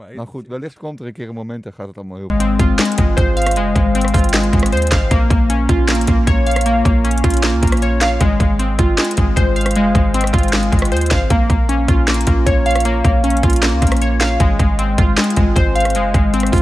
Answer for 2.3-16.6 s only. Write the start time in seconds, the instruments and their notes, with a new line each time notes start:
Already playing: 808-style bass G#1, synth keys G#3
2.40 synth keys C4, closed hi-hat
2.59 808-style bass G#1, synth keys F4, kick, closed hi-hat
2.79 synth keys G#3, snare, clap, closed hi-hat
2.85 closed hi-hat
2.92 closed hi-hat
2.98 808-style bass G#1, synth keys G#3, kick, closed hi-hat
3.17 808-style bass G#1, synth keys C5, kick, closed hi-hat
3.37 synth keys F5, closed hi-hat
3.42 closed hi-hat
3.47 cross-stick, closed hi-hat
3.51 closed hi-hat
3.56 808-style bass F#1, synth keys G#3, closed hi-hat
3.76 808-style bass G#1, synth keys G#3, kick, closed hi-hat
3.95 synth keys C4, closed hi-hat
4.01 cross-stick, closed hi-hat
4.08 closed hi-hat
4.14 808-style bass G#1, synth keys F4, kick, closed hi-hat, open hi-hat
4.19 closed hi-hat
4.24 closed hi-hat
4.29 closed hi-hat
4.34 synth keys G#3, snare, clap, closed hi-hat
4.43 closed hi-hat
4.53 808-style bass G#1, synth keys G#3, kick, closed hi-hat
4.60 cross-stick, closed hi-hat
4.66 closed hi-hat
4.72 808-style bass D#2, synth keys C5, closed hi-hat
4.77 closed hi-hat
4.82 closed hi-hat
4.87 closed hi-hat
4.92 808-style bass G#1, synth keys F5, kick, snare, clap, closed hi-hat
5.11 808-style bass A#1, synth keys A#3, kick, closed hi-hat
5.30 808-style bass A#1, synth keys A#3, kick, closed hi-hat
5.50 synth keys C#4, closed hi-hat
5.69 808-style bass A#1, synth keys F4, kick, closed hi-hat
5.88 synth keys A#3, snare, clap, closed hi-hat
5.95 closed hi-hat
6.01 closed hi-hat
6.07 808-style bass A#1, synth keys A#3, kick, closed hi-hat
6.27 808-style bass A#1, synth keys C#5, kick, closed hi-hat
6.47 synth keys F5, closed hi-hat
6.51 closed hi-hat
6.56 cross-stick, closed hi-hat
6.61 closed hi-hat
6.66 synth keys A#3, closed hi-hat
6.85 808-style bass A#1, synth keys A#3, kick, closed hi-hat
7.04 synth keys C#4, closed hi-hat
7.11 closed hi-hat
7.18 closed hi-hat
7.24 808-style bass A#1, synth keys F4, kick, closed hi-hat
7.30 closed hi-hat
7.34 closed hi-hat
7.37 closed hi-hat
7.43 synth keys A#3, snare, clap, closed hi-hat
7.53 808-style bass C#2
7.62 808-style bass A#1, synth keys A#3, kick, closed hi-hat
7.67 closed hi-hat
7.72 cross-stick, closed hi-hat
7.77 closed hi-hat
7.82 synth keys C#5, closed hi-hat
8.01 synth keys F5, snare, clap, closed hi-hat
8.21 808-style bass G#1, synth keys G#3, kick, closed hi-hat
8.40 808-style bass G#1, synth keys G#3, kick, closed hi-hat
8.59 synth keys C4, closed hi-hat
8.79 808-style bass G#1, synth keys F4, kick, closed hi-hat
8.98 synth keys G#3, snare, clap, closed hi-hat
9.05 closed hi-hat
9.11 closed hi-hat
9.17 808-style bass G#1, synth keys G#3, kick, closed hi-hat
9.36 808-style bass G#1, synth keys C5, kick, closed hi-hat
9.56 synth keys F5, closed hi-hat
9.61 closed hi-hat
9.66 cross-stick, closed hi-hat
9.71 closed hi-hat
9.76 808-style bass F#1, synth keys G#3, closed hi-hat
9.95 808-style bass G#1, synth keys G#3, kick, closed hi-hat
10.14 synth keys C4, closed hi-hat
10.21 cross-stick, closed hi-hat
10.27 closed hi-hat
10.33 808-style bass G#1, synth keys F4, kick, closed hi-hat, open hi-hat
10.39 closed hi-hat
10.43 closed hi-hat
10.48 closed hi-hat
10.53 synth keys G#3, snare, clap, closed hi-hat
10.63 closed hi-hat
10.72 808-style bass G#1, synth keys G#3, kick, closed hi-hat
10.79 cross-stick, closed hi-hat
10.85 closed hi-hat
10.92 808-style bass D#2, synth keys C5, closed hi-hat
10.97 closed hi-hat
11.01 closed hi-hat
11.06 closed hi-hat
11.11 808-style bass G#1, synth keys F5, kick, snare, clap, closed hi-hat
11.30 808-style bass A#1, synth keys A#3, kick, closed hi-hat
11.50 808-style bass A#1, synth keys A#3, kick, closed hi-hat
11.69 synth keys C#4, closed hi-hat
11.88 808-style bass A#1, synth keys F4, kick, closed hi-hat
12.08 synth keys A#3, snare, clap, closed hi-hat
12.14 closed hi-hat
12.21 closed hi-hat
12.27 808-style bass A#1, synth keys A#3, kick, closed hi-hat
12.46 808-style bass A#1, synth keys C#5, kick, closed hi-hat
12.66 synth keys F5, closed hi-hat
12.71 closed hi-hat
12.76 cross-stick, closed hi-hat
12.80 closed hi-hat
12.85 synth keys A#3, closed hi-hat
13.04 808-style bass A#1, synth keys A#3, kick, closed hi-hat
13.24 synth keys C#4, closed hi-hat
13.30 closed hi-hat
13.37 closed hi-hat
13.43 808-style bass A#1, synth keys F4, kick, closed hi-hat
13.50 closed hi-hat
13.53 closed hi-hat
13.56 closed hi-hat
13.62 synth keys A#3, snare, clap, closed hi-hat
13.72 808-style bass C#2
13.82 808-style bass A#1, synth keys A#3, kick, closed hi-hat
13.87 closed hi-hat
13.92 cross-stick, closed hi-hat
13.97 closed hi-hat
14.02 synth keys C#5, closed hi-hat
14.21 synth keys F5, snare, clap, closed hi-hat
14.40 808-style bass G#1, synth keys G#3, kick, closed hi-hat
14.59 808-style bass G#1, synth keys G#3, kick, closed hi-hat
14.79 synth keys C4, closed hi-hat
14.98 808-style bass G#1, synth keys F4, kick, closed hi-hat
15.17 synth keys G#3, snare, clap, closed hi-hat
15.24 closed hi-hat
15.30 closed hi-hat
15.36 808-style bass G#1, synth keys G#3, kick, closed hi-hat
15.56 808-style bass G#1, synth keys C5, kick, closed hi-hat
15.75 synth keys F5, closed hi-hat
15.80 closed hi-hat
15.85 cross-stick, closed hi-hat
15.90 closed hi-hat
15.95 808-style bass F#1, synth keys G#3, closed hi-hat
16.14 808-style bass G#1, synth keys G#3, kick, closed hi-hat
16.34 synth keys C4, closed hi-hat
16.40 cross-stick, closed hi-hat
16.47 closed hi-hat
16.52 808-style bass G#1, synth keys F4, kick, closed hi-hat, open hi-hat
16.58 closed hi-hat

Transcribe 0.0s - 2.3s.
Maar Nou goed, wellicht komt er een keer een moment en gaat het allemaal heel